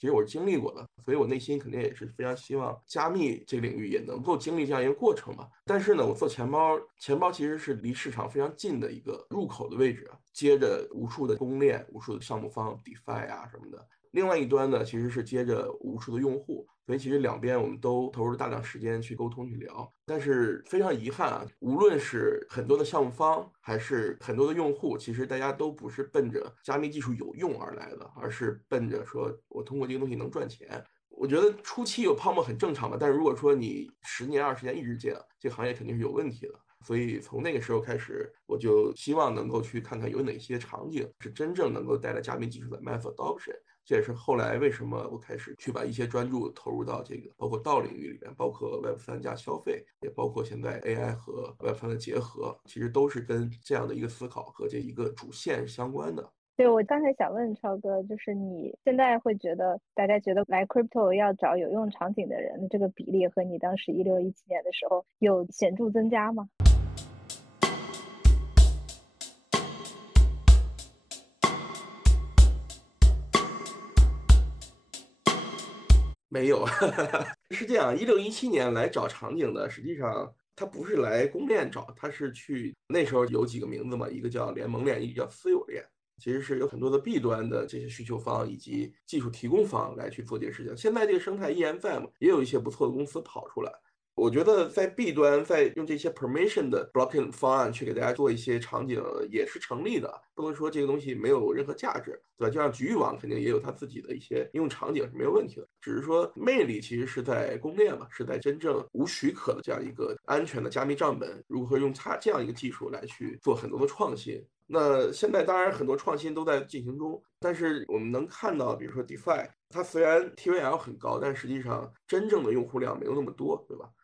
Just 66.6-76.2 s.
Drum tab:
HH |xxxxxx|xxxxxx|xxxxxx|xxxxxx|
SD |---r--|---r--|---r--|---r--|
BD |o----o|o----o|o----o|o-o--o|

HH |xxxxxx|
SD |---r--|
BD |o----o|